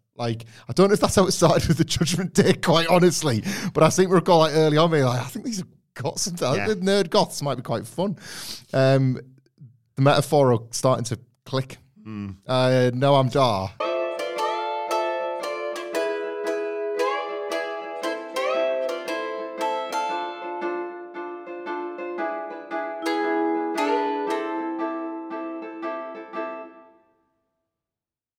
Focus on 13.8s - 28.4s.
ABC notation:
X:1
M:4/4
L:1/8
Q:"Swing" 1/4=115
K:Am
V:1 name="Vibraphone"
c B d2 c2 A A | ^G2 G2 B2 B2 | A c2 B A2 c d- | d2 z6 |
z3 E3 ^G2 | E6 z2 | z8 |]
V:2 name="Mandolin"
[Ae] [Fd] [Af]2 [Ae]2 [Fd] [Ec] | [EB]2 [EB]2 [^Gd]2 [Gd]2 | [Ec] [Ge]2 [Fd] [Ec]2 [Ae] [Af]- | [Af]2 z6 |
z3 [B,^G]3 [DB]2 | [CA]6 z2 | z8 |]
V:3 name="Ukulele"
[FAcd] [FAd] [FAcd]2 [FAcd] [FAd] [FAcd] [FAd] | [E^GBe] [EGe] [EGBe]2 [EGBe] [EGe] [EGBe] [EGe] | [CEAc] [CEA] [CEAc]2 [CEAc] [CEA] [CEAc] [CEA] | [DFAc] [DFc] [DFAc]2 [DFAc] [DFc] [DFAc] [DFc] |
[DE^GB] [DEB] [DEGB]2 [DEGB] [DEB] [DEGB] [DEB] | [CEGA] [CEA] [CEGA]2 [CEGA] [CEA] [CEGA] [CEA] | [CEGA] z6 z |]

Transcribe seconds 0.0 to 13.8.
Like, I don't know if that's how it started with the Judgment Day, quite honestly, but I think we recall like early on being like, I think these have got some Yeah. the nerd goths might be quite fun. Um, the metaphor are starting to click. Hmm. Uh, Noam Dar.